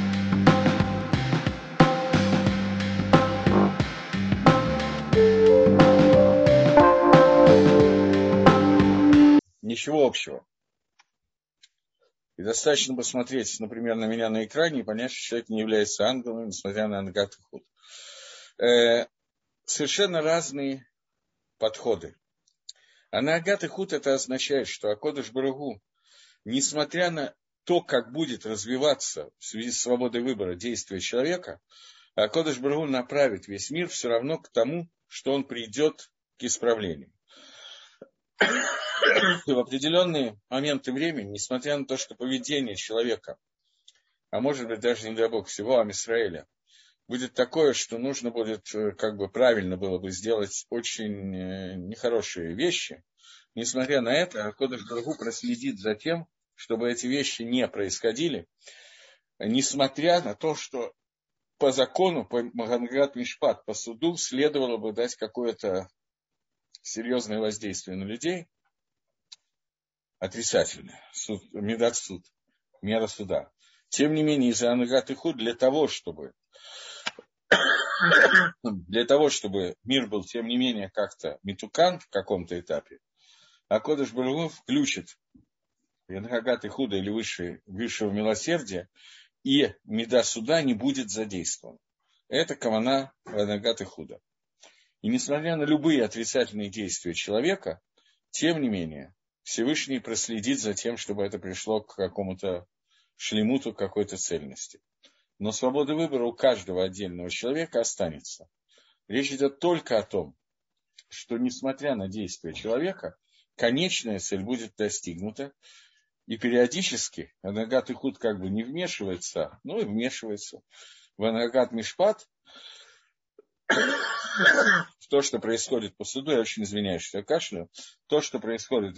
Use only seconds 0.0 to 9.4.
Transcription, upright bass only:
0, 0, Header, 1, 2, 480
1, 0, Start_track
1, 0, Tempo, 666667
1, 1775, Time_signature, 4, 2, 24, 8
1, 6762, End_track
2, 0, Start_track
2, 0, Title_t, "Upright bass"
2, 0, Program_c, 0, 32
2, 0, Note_on_c, 0, 43, 80
2, 206, Note_off_c, 0, 43, 0
2, 231, Note_on_c, 0, 31, 92
2, 555, Note_off_c, 0, 31, 0
2, 575, Note_on_c, 0, 31, 101
2, 695, Note_off_c, 0, 31, 0
2, 815, Note_on_c, 0, 36, 81
2, 935, Note_off_c, 0, 36, 0
2, 1535, Note_on_c, 0, 43, 84
2, 2125, Note_off_c, 0, 43, 0
2, 2153, Note_on_c, 0, 31, 90
2, 2476, Note_off_c, 0, 31, 0
2, 2495, Note_on_c, 0, 31, 100
2, 2615, Note_off_c, 0, 31, 0
2, 2977, Note_on_c, 0, 31, 75
2, 3217, Note_off_c, 0, 31, 0
2, 3217, Note_on_c, 0, 34, 97
2, 3336, Note_off_c, 0, 34, 0
2, 3354, Note_on_c, 0, 38, 75
2, 3676, Note_off_c, 0, 38, 0
2, 3693, Note_on_c, 0, 31, 74
2, 4044, Note_off_c, 0, 31, 0
2, 4074, Note_on_c, 0, 31, 92
2, 4396, Note_off_c, 0, 31, 0
2, 4414, Note_on_c, 0, 31, 93
2, 4534, Note_off_c, 0, 31, 0
2, 4654, Note_on_c, 0, 36, 78
2, 4774, Note_off_c, 0, 36, 0
2, 5376, Note_on_c, 0, 43, 80
2, 5965, Note_off_c, 0, 43, 0
2, 5992, Note_on_c, 0, 31, 94
2, 6315, Note_off_c, 0, 31, 0
2, 6332, Note_on_c, 0, 31, 99
2, 6453, Note_off_c, 0, 31, 0
2, 6762, End_track
0, 0, End_of_file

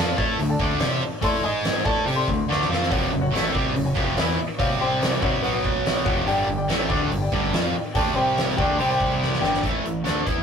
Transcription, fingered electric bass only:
0, 0, Header, 1, 3, 480
1, 0, Start_track
1, 0, Tempo, 420463
1, 1408, Time_signature, 4, 2, 24, 8
1, 11898, End_track
2, 0, Start_track
2, 0, Title_t, "Fingered electric bass"
2, 0, Program_c, 0, 33
2, 0, Note_on_c, 0, 41, 96
2, 180, Note_off_c, 0, 41, 0
2, 208, Note_on_c, 0, 45, 103
2, 426, Note_off_c, 0, 45, 0
2, 433, Note_on_c, 0, 38, 75
2, 663, Note_off_c, 0, 38, 0
2, 683, Note_on_c, 0, 38, 91
2, 908, Note_off_c, 0, 38, 0
2, 921, Note_on_c, 0, 48, 88
2, 1147, Note_off_c, 0, 48, 0
2, 1395, Note_on_c, 0, 45, 84
2, 1624, Note_off_c, 0, 45, 0
2, 1645, Note_on_c, 0, 44, 84
2, 2091, Note_off_c, 0, 44, 0
2, 2120, Note_on_c, 0, 45, 94
2, 2346, Note_off_c, 0, 45, 0
2, 2357, Note_on_c, 0, 48, 84
2, 2584, Note_off_c, 0, 48, 0
2, 2598, Note_on_c, 0, 38, 73
2, 2824, Note_off_c, 0, 38, 0
2, 2831, Note_on_c, 0, 38, 77
2, 3060, Note_off_c, 0, 38, 0
2, 3074, Note_on_c, 0, 41, 88
2, 3301, Note_off_c, 0, 41, 0
2, 3328, Note_on_c, 0, 29, 89
2, 3544, Note_off_c, 0, 29, 0
2, 3551, Note_on_c, 0, 29, 67
2, 3780, Note_off_c, 0, 29, 0
2, 3790, Note_on_c, 0, 33, 94
2, 4019, Note_off_c, 0, 33, 0
2, 4046, Note_on_c, 0, 36, 87
2, 4267, Note_off_c, 0, 36, 0
2, 4273, Note_on_c, 0, 29, 74
2, 4500, Note_off_c, 0, 29, 0
2, 4525, Note_on_c, 0, 29, 87
2, 4747, Note_off_c, 0, 29, 0
2, 4758, Note_on_c, 0, 40, 88
2, 4983, Note_off_c, 0, 40, 0
2, 5246, Note_on_c, 0, 36, 82
2, 5463, Note_off_c, 0, 36, 0
2, 5470, Note_on_c, 0, 36, 79
2, 5921, Note_off_c, 0, 36, 0
2, 5963, Note_on_c, 0, 36, 87
2, 6179, Note_off_c, 0, 36, 0
2, 6186, Note_on_c, 0, 35, 90
2, 6867, Note_off_c, 0, 35, 0
2, 6915, Note_on_c, 0, 29, 83
2, 7140, Note_off_c, 0, 29, 0
2, 7149, Note_on_c, 0, 31, 88
2, 7377, Note_off_c, 0, 31, 0
2, 7387, Note_on_c, 0, 31, 79
2, 7616, Note_off_c, 0, 31, 0
2, 7624, Note_on_c, 0, 33, 91
2, 7854, Note_off_c, 0, 33, 0
2, 7874, Note_on_c, 0, 38, 100
2, 8096, Note_off_c, 0, 38, 0
2, 8103, Note_on_c, 0, 31, 74
2, 8334, Note_off_c, 0, 31, 0
2, 8358, Note_on_c, 0, 31, 91
2, 8575, Note_off_c, 0, 31, 0
2, 8582, Note_on_c, 0, 41, 85
2, 8813, Note_off_c, 0, 41, 0
2, 9076, Note_on_c, 0, 38, 87
2, 9301, Note_off_c, 0, 38, 0
2, 9313, Note_on_c, 0, 36, 85
2, 9763, Note_off_c, 0, 36, 0
2, 9797, Note_on_c, 0, 38, 94
2, 10022, Note_off_c, 0, 38, 0
2, 10029, Note_on_c, 0, 36, 87
2, 10711, Note_off_c, 0, 36, 0
2, 10749, Note_on_c, 0, 31, 81
2, 10979, Note_off_c, 0, 31, 0
2, 10996, Note_on_c, 0, 33, 82
2, 11212, Note_off_c, 0, 33, 0
2, 11218, Note_on_c, 0, 33, 62
2, 11454, Note_off_c, 0, 33, 0
2, 11462, Note_on_c, 0, 38, 76
2, 11697, Note_off_c, 0, 38, 0
2, 11721, Note_on_c, 0, 40, 79
2, 11898, Note_off_c, 0, 40, 0
2, 11898, End_track
3, 0, Start_track
3, 0, Title_t, "Muted fingered electric bass strokes"
3, 1168, Note_on_c, 9, 29, 34
3, 1282, Note_off_c, 9, 29, 0
3, 4988, Note_on_c, 9, 29, 36
3, 5102, Note_off_c, 9, 29, 0
3, 8831, Note_on_c, 9, 29, 36
3, 8945, Note_off_c, 9, 29, 0
3, 11898, End_track
0, 0, End_of_file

